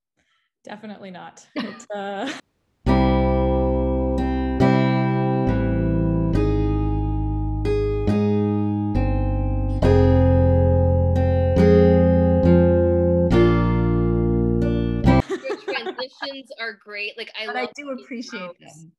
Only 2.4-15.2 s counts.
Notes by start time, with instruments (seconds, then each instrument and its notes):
2.86 fingered electric bass C2, steel-string acoustic guitar C3 G3 C4 E4
4.18 steel-string acoustic guitar C4
4.60 fingered electric bass C3, steel-string acoustic guitar G3 C4 E4
5.47 fingered electric bass A1, steel-string acoustic guitar E3
6.33 fingered electric bass G#1, steel-string acoustic guitar D#4 G#4
7.65 steel-string acoustic guitar G#4
8.07 fingered electric bass G#2, steel-string acoustic guitar D#4 G#4
8.95 fingered electric bass G1, steel-string acoustic guitar C4
9.82 fingered electric bass F1, steel-string acoustic guitar F2 G#3 C4 G#4
11.16 steel-string acoustic guitar C4
11.56 fingered electric bass F2, steel-string acoustic guitar G#3 C4 G#4
12.43 fingered electric bass F2, steel-string acoustic guitar F3
13.30 fingered electric bass A#1, steel-string acoustic guitar A#2 A#3 D4 F4
14.62 steel-string acoustic guitar D4
15.04 fingered electric bass C2, steel-string acoustic guitar C3 G3 C4 E4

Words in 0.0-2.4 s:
definitely not. uh...